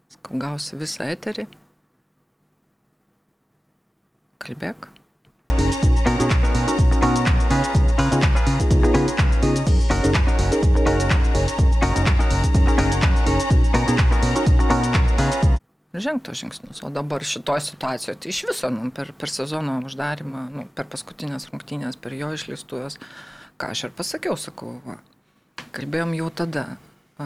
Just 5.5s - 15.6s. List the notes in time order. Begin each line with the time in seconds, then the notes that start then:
Already playing: C#4 A#5
5.58 F#1 C#4 D#4 G#4 A#4, open hi-hat
5.72 closed hi-hat, shaker
5.82 B1 C#4 D#4 F#4 A#4, kick, closed hi-hat, shaker
5.96 shaker
6.06 B2 B3 D#4 F#4 A#4, open hi-hat
6.19 B2 C#4 D#4 F#4 G#4, closed hi-hat, shaker
6.30 B1, kick, clap, closed hi-hat, shaker
6.43 B3 D#4 F#4 A#4, shaker
6.54 B2, open hi-hat
6.67 C#4 D#4 F#4 A#4, closed hi-hat, shaker
6.78 B1, kick, closed hi-hat, shaker
6.91 C#4 D#4 F#4 A#4, muted clean electric guitar stroke, shaker
7.02 B2 B3 C#4 D#4 F#4 A#4, open hi-hat
7.16 closed hi-hat, shaker
7.26 B1, kick, clap, closed hi-hat, shaker
7.40 shaker
7.50 C#3 B3 C#4 D#4 F4 G#4 B4, open hi-hat
7.64 closed hi-hat, shaker
7.74 C#2 B3 D#4 F4 G#4, kick, closed hi-hat, shaker
7.88 shaker
7.98 C#3 C#4 F4 G#4 B4, open hi-hat
8.11 C#3 B3 D#4 F4 G#4, closed hi-hat, shaker
8.22 C#2, kick, clap, closed hi-hat, shaker
8.35 C#4 F4 G#4 B4, shaker
8.47 C#3, open hi-hat
8.60 B3 D#4 F4 G#4, kick, closed hi-hat, shaker
8.70 C#2, kick, closed hi-hat, shaker
8.83 B3 D#4 F4 G#4, muted clean electric guitar stroke, shaker
8.94 C#3 B3 C#4 D#4 F4 G#4 B4 G#5, open hi-hat
9.08 muted fingered electric bass stroke, closed hi-hat, shaker
9.18 C#2 F5, kick, clap, closed hi-hat, shaker
9.32 shaker
9.42 C#3 B3 D#4 F4 G#4 D#5, open hi-hat
9.56 closed hi-hat, shaker
9.66 F#2 C#4 D#4 G#4 A#4 A#5, kick, closed hi-hat, crash, shaker
9.80 shaker
9.90 F#1 C#4 D#4 F#4 A#4, open hi-hat
10.03 F#1 C#4 D#4 G#4 A#4, closed hi-hat, shaker
10.14 F#2, kick, clap, closed hi-hat, shaker
10.27 C#4 D#4 F#4 A#4, shaker
10.39 F#1, open hi-hat
10.51 C#4 D#4 G#4 A#4, closed hi-hat, shaker
10.63 F#2, kick, closed hi-hat, shaker
10.75 C#4 D#4 G#4 A#4, muted clean electric guitar stroke, shaker
10.86 F#1 C#4 D#4 F#4 G#4 A#4, open hi-hat
11.00 closed hi-hat, shaker
11.10 F#2, kick, clap, closed hi-hat, shaker
11.24 shaker
11.34 F#1 C#4 D#4 G#4 A#4, open hi-hat
11.48 closed hi-hat, shaker
11.58 F#2 C#4 D#4 G#4 A#4, kick, closed hi-hat, shaker
11.72 shaker
11.82 F#1 C#4 D#4 F#4 A#4, open hi-hat
11.95 F#1 C#4 D#4 G#4 A#4, closed hi-hat, shaker
12.06 F#2, kick, clap, closed hi-hat, shaker
12.19 C#4 D#4 F#4 A#4, shaker
12.30 F#1, open hi-hat
12.43 C#4 D#4 G#4 A#4, kick, closed hi-hat, shaker
12.54 F#2, kick, closed hi-hat, shaker
12.67 C#4 D#4 G#4 A#4, muted clean electric guitar stroke, shaker
12.78 F#1 C#4 D#4 F#4 G#4 A#4 G#5, open hi-hat
12.92 closed hi-hat, shaker
13.02 F#2 F#5, kick, clap, closed hi-hat, shaker
13.16 shaker
13.26 F#1 C#4 D#4 G#4 A#4 C#5, open hi-hat
13.40 closed hi-hat, shaker
13.50 B1 C#4 D#4 F#4 A#4, kick, closed hi-hat, shaker
13.64 shaker
13.74 B2 B3 D#4 F#4 A#4, open hi-hat
13.87 B2 C#4 D#4 F#4 G#4, closed hi-hat, shaker
13.98 B1, kick, clap, closed hi-hat, shaker
14.11 B3 D#4 F#4 A#4, shaker
14.22 B2, open hi-hat
14.35 C#4 D#4 F#4 A#4, closed hi-hat, shaker
14.46 B1, kick, closed hi-hat, shaker
14.59 C#4 D#4 F#4 A#4, muted clean electric guitar stroke, shaker
14.70 B2 B3 C#4 D#4 F#4 A#4, open hi-hat
14.84 closed hi-hat, shaker
14.94 B1, kick, clap, closed hi-hat, shaker
15.08 shaker
15.18 C#3 B3 C#4 D#4 F4 G#4 B4, open hi-hat
15.32 closed hi-hat, shaker
15.42 C#2 B3 D#4 F4 G#4, kick, closed hi-hat, shaker
15.56 shaker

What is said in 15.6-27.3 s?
tos žingsnius. O dabar šitoje situacijoje, tai iš viso nu, per, per sezono uždarimą, nu, per paskutinės rungtynės, per jo išleistuvės, ką aš ir pasakiau, sakau, va, kalbėjom jau tada,